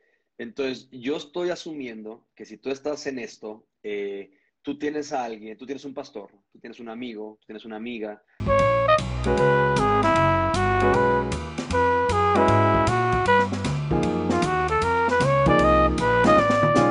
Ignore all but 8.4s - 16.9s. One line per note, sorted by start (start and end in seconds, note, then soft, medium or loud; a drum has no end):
8.40 8.58 G#1 medium
8.46 8.83 C#5 medium
8.46 kick medium
8.59 8.97 A#1 medium
8.59 ride medium
8.88 8.95 D#5 medium
8.98 9.36 B1 loud
8.98 hi-hat pedal medium
8.98 ride medium
9.24 9.74 G#3 medium
9.24 9.74 C#4 medium
9.24 9.74 F#4 medium
9.24 9.75 B4 medium
9.24 ride medium
9.37 9.75 C#2 medium
9.37 9.81 B4 medium
9.37 ride medium
9.76 10.14 G#1 medium
9.76 10.03 G#4 medium
9.76 hi-hat pedal medium
9.76 ride medium
10.03 10.58 E4 medium
10.03 snare soft
10.03 ride soft
10.14 10.52 F#1 medium
10.14 ride medium
10.54 10.91 G1 medium
10.54 10.97 F#4 medium
10.54 hi-hat pedal medium
10.54 ride medium
10.80 11.30 G#3 medium
10.80 11.30 C#4 medium
10.80 11.30 F#4 medium
10.80 11.30 B4 medium
10.80 ride soft
10.92 11.30 B1 medium
10.92 11.20 B4 medium
10.92 ride medium
11.31 11.69 D#2 medium
11.31 hi-hat pedal medium
11.31 ride medium
11.58 snare soft
11.58 ride soft
11.70 12.08 F2 medium
11.70 12.14 B4 medium
11.70 ride medium
12.09 12.47 F#2 medium
12.09 12.38 G#4 medium
12.09 hi-hat pedal medium
12.09 ride medium
12.35 12.84 G#3 medium
12.35 12.85 C#4 medium
12.35 12.90 E4 medium
12.35 12.85 F#4 medium
12.35 12.85 B4 medium
12.35 ride soft
12.48 12.86 G#2 medium
12.48 ride medium
12.74 kick medium
12.87 13.24 A#2 medium
12.87 13.27 F#4 medium
12.87 hi-hat pedal medium
12.87 ride medium
13.12 kick soft
13.12 ride soft
13.25 13.63 G2 medium
13.25 13.43 B4 medium
13.25 ride medium
13.39 snare soft
13.52 snare soft
13.64 14.02 D2 medium
13.64 snare soft
13.64 hi-hat pedal medium
13.64 ride medium
13.91 14.40 F3 medium
13.91 14.40 A#3 medium
13.91 14.40 D#4 medium
13.91 14.41 G#4 medium
13.91 kick medium
14.03 14.41 F#2 medium
14.03 ride medium
14.29 14.47 F4 medium
14.29 snare medium
14.42 14.80 D#2 loud
14.42 14.69 F#4 medium
14.42 hi-hat pedal medium
14.42 ride medium
14.68 14.85 A4 medium
14.68 ride soft
14.81 15.19 F2 medium
14.81 15.08 A#4 medium
14.81 ride medium
15.08 15.27 B4 medium
15.08 snare soft
15.20 15.58 C#2 medium
15.20 snare soft
15.20 hi-hat pedal medium
15.20 ride medium
15.25 15.48 C#5 medium
15.46 15.95 F3 medium
15.46 15.95 A#3 medium
15.46 15.96 D#4 medium
15.46 15.96 G#4 medium
15.46 15.66 D5 medium
15.46 kick medium
15.46 ride soft
15.59 15.97 C2 medium
15.59 ride medium
15.64 15.87 D#5 medium
15.89 16.02 G#4 soft
15.98 16.35 A#1 medium
15.98 16.25 B4 medium
15.98 hi-hat pedal medium
15.98 ride medium
16.24 16.35 D#3 medium
16.24 16.36 G#3 medium
16.24 16.36 C#4 medium
16.24 16.36 F4 medium
16.24 16.41 D#5 loud
16.24 snare medium
16.24 ride soft
16.36 16.74 A1 medium
16.36 16.91 D5 medium
16.36 snare soft
16.50 snare medium
16.63 mid tom medium
16.74 16.91 B1 medium
16.74 16.91 D#3 medium
16.74 16.91 G#3 medium
16.74 16.91 C#4 medium
16.74 16.91 F4 medium
16.74 snare medium
16.74 hi-hat pedal medium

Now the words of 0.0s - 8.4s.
Entonces, yo estoy asumiendo que si tú estás en esto, eh, tú tienes a alguien, tú tienes un pastor, tú tienes un amigo, tú tienes una amiga,